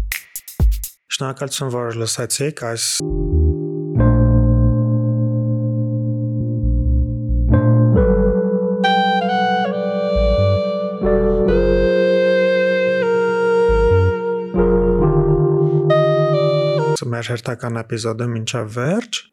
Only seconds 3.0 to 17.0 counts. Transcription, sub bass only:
3.10 3.28 F1 medium
3.32 3.50 D#2 medium
3.98 4.70 A#1 medium
6.40 6.58 A#2 medium
6.62 6.80 A#1 loud
6.84 7.03 C2 medium
7.07 7.15 A#1 soft
7.29 7.52 A#1 loud
7.51 7.96 A#2 medium
7.95 8.31 G1 loud
10.15 10.33 A1 loud
10.38 10.56 G2 medium
11.04 11.40 E1 medium
11.48 11.84 F#1 loud
13.68 13.86 G#1 medium
13.90 14.08 F#2 loud
14.57 15.02 F1 medium
15.01 15.37 D#1 loud

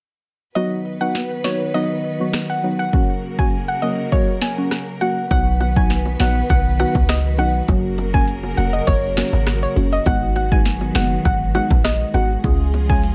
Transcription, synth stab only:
0.55 0.97 F#3 medium
0.55 0.97 B3 medium
0.55 0.97 D#4 medium
0.55 0.98 F#4 loud
1.00 1.16 F#3 medium
1.00 1.16 B3 medium
1.00 1.16 D#4 medium
1.00 1.16 F#4 medium
1.44 1.61 F#3 medium
1.44 1.62 B3 medium
1.44 1.62 D#4 medium
1.44 1.62 F#4 medium
1.74 1.91 F#3 medium
1.74 1.91 B3 medium
1.74 1.91 D#4 medium
1.74 1.92 F#4 loud
2.20 2.35 F#3 medium
2.20 2.35 B3 medium
2.20 2.35 D#4 medium
2.20 2.35 F#4 medium
2.63 2.80 F#3 medium
2.63 2.80 B3 medium
2.63 2.80 D#4 medium
2.63 2.81 F#4 medium
2.93 3.10 F#3 medium
2.93 3.10 A#3 medium
2.93 3.10 C#4 medium
2.93 3.10 F#4 loud
3.39 3.54 F#3 medium
3.39 3.54 A#3 medium
3.39 3.54 C#4 medium
3.39 3.54 F#4 medium
3.82 3.99 F#3 medium
3.82 3.99 A#3 medium
3.82 3.99 C#4 medium
3.82 4.00 F#4 medium
4.12 4.29 F#3 medium
4.12 4.29 A#3 medium
4.12 4.29 C#4 medium
4.12 4.29 F#4 loud
4.57 4.73 F#3 medium
4.57 4.73 A#3 medium
4.57 4.73 C#4 medium
4.57 4.73 F#4 medium
5.01 5.18 F#3 medium
5.01 5.18 A#3 medium
5.01 5.18 C#4 medium
5.01 5.18 F#4 medium
5.31 5.73 F#3 loud
5.31 5.73 B3 medium
5.31 5.73 D#4 medium
5.31 5.73 F#4 loud
5.76 5.91 F#3 medium
5.76 5.92 B3 medium
5.76 5.92 D#4 medium
5.76 5.92 F#4 medium
6.20 6.37 F#3 medium
6.20 6.37 B3 medium
6.20 6.37 D#4 medium
6.20 6.37 F#4 medium
6.79 6.96 F#3 medium
6.79 6.96 B3 medium
6.79 6.96 D#4 medium
6.79 6.97 F#4 medium
7.39 7.56 F#3 medium
7.39 7.56 B3 medium
7.39 7.56 D#4 medium
7.39 7.56 F#4 medium
7.68 8.10 F#3 loud
7.68 8.10 A#3 medium
7.68 8.10 C#4 medium
7.68 8.11 F#4 loud
8.13 8.29 F#3 medium
8.13 8.29 A#3 medium
8.13 8.29 C#4 medium
8.13 8.29 F#4 medium
8.57 8.74 F#3 medium
8.57 8.74 A#3 medium
8.57 8.75 C#4 medium
8.57 8.75 F#4 medium
9.17 9.34 F#3 medium
9.17 9.34 A#3 medium
9.17 9.34 C#4 medium
9.17 9.34 F#4 medium
9.76 10.04 F#3 medium
9.76 10.04 A#3 medium
9.76 10.04 C#4 medium
9.76 10.04 F#4 medium
10.06 10.48 G#3 loud
10.06 10.48 B3 medium
10.06 10.48 D#4 medium
10.06 10.48 F#4 loud
10.52 10.67 G#3 medium
10.52 10.67 B3 medium
10.52 10.67 D#4 medium
10.52 10.67 F#4 medium
10.95 11.12 G#3 medium
10.95 11.12 B3 medium
10.95 11.12 D#4 medium
10.95 11.12 F#4 medium
11.54 11.71 G#3 medium
11.54 11.71 B3 medium
11.54 11.72 D#4 medium
11.54 11.72 F#4 medium
12.14 12.31 G#3 medium
12.14 12.31 B3 medium
12.14 12.31 D#4 medium
12.14 12.31 F#4 medium
12.44 12.85 G#3 medium
12.44 12.85 C#4 medium
12.44 12.86 F4 medium
12.44 12.86 G#4 loud
12.89 13.04 G#3 medium
12.89 13.04 C#4 medium
12.89 13.05 F4 medium
12.89 13.05 G#4 medium

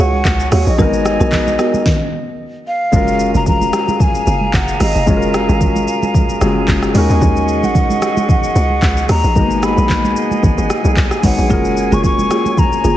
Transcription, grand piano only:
0.00 0.47 G#3 medium
0.00 0.48 C#4 medium
0.00 0.48 D#4 medium
0.00 0.49 F#4 medium
0.00 0.53 A#4 medium
0.77 1.83 G#3 medium
0.77 1.84 B3 medium
0.77 1.84 D#4 medium
0.77 1.85 F#4 medium
0.82 1.85 A#4 medium
2.92 5.03 G#3 medium
2.92 5.03 C#4 medium
2.92 5.04 F4 medium
2.92 5.04 F#4 medium
2.96 5.05 A#4 medium
5.06 6.38 G#3 medium
5.06 6.38 C#4 medium
5.06 6.39 F4 medium
5.06 6.39 F#4 medium
5.10 5.16 G#4 medium
5.17 6.43 A#4 medium
6.41 6.92 G#3 medium
6.41 6.93 C#4 medium
6.41 6.95 F4 medium
6.41 6.95 F#4 medium
6.41 6.96 G#4 medium
6.93 9.04 G#3 medium
6.93 9.05 C#4 medium
6.93 9.05 D#4 medium
6.93 9.06 F#4 medium
6.98 9.07 A#4 medium
9.34 11.19 G#3 medium
9.34 9.37 A#3 medium
9.34 11.20 D#4 medium
9.34 11.21 F#4 medium
9.39 11.21 A#3 medium
9.39 11.22 B3 medium
11.23 11.47 G#3 medium
11.23 11.50 B3 soft
11.23 11.51 D#4 soft
11.23 11.50 F#4 soft
11.23 11.51 C#5 medium
11.49 12.96 G#3 medium
11.49 12.96 C#4 medium
11.49 12.96 F#4 medium
11.49 12.96 G#4 medium
11.53 12.96 A#4 medium

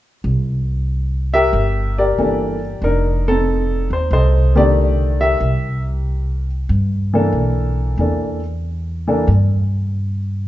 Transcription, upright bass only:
0.24 1.49 C2 medium
1.53 2.14 G1 medium
2.18 2.79 G1 medium
2.82 3.87 F1 medium
3.90 4.10 D#2 medium
4.11 5.36 C2 medium
5.40 6.66 C2 medium
6.69 7.30 G2 medium
7.32 7.94 B1 medium
7.98 9.24 E2 medium
9.28 10.47 G2 medium

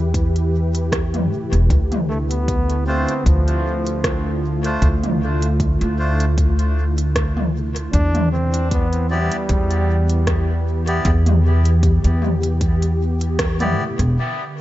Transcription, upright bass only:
0.00 1.31 E2 medium
1.31 1.50 A2 medium
1.52 1.68 E1 medium
1.70 3.04 D2 medium
3.26 4.79 D2 medium
4.82 5.77 D2 medium
5.81 7.90 D2 medium
7.94 9.28 E2 medium
9.49 11.02 E2 medium
11.05 12.00 E2 loud
12.04 13.78 E2 medium
13.78 13.97 A2 medium
13.99 14.15 E1 medium

